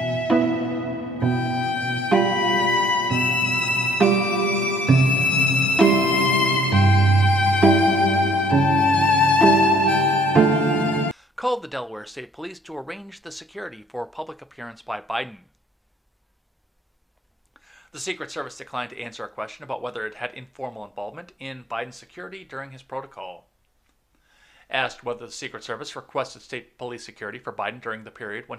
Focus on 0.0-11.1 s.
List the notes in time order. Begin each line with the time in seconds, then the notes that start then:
Already playing: B2 E5
0.30 B3 E4
1.22 B2 G5
2.12 G3 F4 B5
3.11 B2 E6
4.01 G3 F4 D6
4.88 C3 E6
5.79 G3 E4 C6
6.72 G2 G5
7.63 G3 E4
8.50 C#3 A5
9.41 G3 E4
9.88 G5
10.35 D3 A3 F4 F5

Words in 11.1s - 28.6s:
called the Delaware State Police to arrange the security for a public appearance by Biden. The Secret Service declined to answer a question about whether it had informal involvement in Biden's security during his protocol. Asked whether the Secret Service requested state police security for Biden during the period when